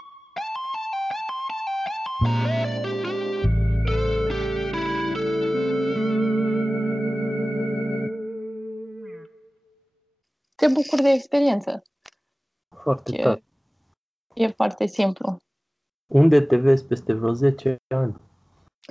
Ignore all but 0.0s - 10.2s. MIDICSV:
0, 0, Header, 1, 5, 480
1, 0, Start_track
1, 0, Tempo, 722892
1, 714, Tempo, 768246
1, 1674, Tempo, 835655
1, 2145, Time_signature, 12, 3, 24, 8
1, 6048, End_track
2, 0, Start_track
2, 0, Title_t, "Lead electric guitar"
2, 0, Program_c, 0, 29
2, 250, Note_on_c, 0, 81, 91
2, 357, Note_off_c, 0, 81, 0
2, 370, Note_on_c, 0, 84, 97
2, 477, Note_off_c, 0, 84, 0
2, 494, Note_on_c, 0, 81, 89
2, 617, Note_off_c, 0, 81, 0
2, 617, Note_on_c, 0, 79, 85
2, 723, Note_off_c, 0, 79, 0
2, 737, Note_on_c, 0, 81, 97
2, 839, Note_off_c, 0, 81, 0
2, 849, Note_on_c, 0, 84, 83
2, 954, Note_off_c, 0, 84, 0
2, 979, Note_on_c, 0, 81, 90
2, 1085, Note_off_c, 0, 81, 0
2, 1085, Note_on_c, 0, 79, 84
2, 1192, Note_off_c, 0, 79, 0
2, 1212, Note_on_c, 0, 81, 93
2, 1316, Note_off_c, 0, 81, 0
2, 1331, Note_on_c, 0, 84, 82
2, 1437, Note_off_c, 0, 84, 0
2, 1452, Note_on_c, 0, 67, 78
2, 1454, Note_on_c, 0, 82, 82
2, 1560, Note_off_c, 0, 67, 0
2, 1574, Note_on_c, 0, 76, 78
2, 1679, Note_off_c, 0, 82, 0
2, 1682, Note_off_c, 0, 76, 0
2, 1693, Note_on_c, 0, 74, 64
2, 1796, Note_off_c, 0, 74, 0
2, 1806, Note_on_c, 0, 67, 73
2, 1912, Note_off_c, 0, 67, 0
2, 1925, Note_on_c, 0, 67, 76
2, 2147, Note_off_c, 0, 67, 0
2, 2401, Note_on_c, 0, 69, 80
2, 2628, Note_off_c, 0, 69, 0
2, 2650, Note_on_c, 0, 67, 78
2, 2872, Note_off_c, 0, 67, 0
2, 2895, Note_on_c, 0, 64, 90
2, 3116, Note_off_c, 0, 64, 0
2, 3135, Note_on_c, 0, 69, 82
2, 5484, Note_off_c, 0, 69, 0
2, 6048, End_track
3, 0, Start_track
3, 0, Title_t, "Electric slide guitar"
3, 0, Program_c, 1, 29
3, 2386, Note_on_c, 1, 72, 89
3, 2620, Note_off_c, 1, 72, 0
3, 2626, Note_on_c, 1, 69, 80
3, 2860, Note_off_c, 1, 69, 0
3, 2872, Note_on_c, 1, 67, 76
3, 3103, Note_off_c, 1, 67, 0
3, 3111, Note_on_c, 1, 64, 78
3, 3343, Note_off_c, 1, 64, 0
3, 3358, Note_on_c, 1, 60, 77
3, 3588, Note_off_c, 1, 60, 0
3, 3596, Note_on_c, 1, 57, 83
3, 5473, Note_off_c, 1, 57, 0
3, 6048, End_track
4, 0, Start_track
4, 0, Title_t, "Tonewheel organ"
4, 0, Program_c, 2, 16
4, 1425, Note_on_c, 2, 65, 70
4, 1426, Note_on_c, 2, 62, 61
4, 1427, Note_on_c, 2, 56, 69
4, 1429, Note_on_c, 2, 60, 65
4, 2137, Note_off_c, 2, 62, 0
4, 2137, Note_off_c, 2, 65, 0
4, 2138, Note_off_c, 2, 56, 0
4, 2139, Note_off_c, 2, 60, 0
4, 2144, Note_on_c, 2, 55, 59
4, 2147, Note_on_c, 2, 78, 57
4, 2150, Note_on_c, 2, 49, 62
4, 2150, Note_on_c, 2, 57, 61
4, 4803, Note_off_c, 2, 55, 0
4, 4806, Note_off_c, 2, 78, 0
4, 4809, Note_off_c, 2, 49, 0
4, 4810, Note_off_c, 2, 57, 0
4, 6048, End_track
5, 0, Start_track
5, 0, Title_t, "Fingered electric bass"
5, 0, Program_c, 3, 33
5, 1425, Note_on_c, 3, 46, 80
5, 2123, Note_off_c, 3, 46, 0
5, 2148, Note_on_c, 3, 33, 82
5, 4808, Note_off_c, 3, 33, 0
5, 6048, End_track
0, 0, End_of_file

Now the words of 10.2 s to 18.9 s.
te bucuri de experiență. Foarte e, tare. E foarte simplu. Unde te vezi peste vreo 10 ani?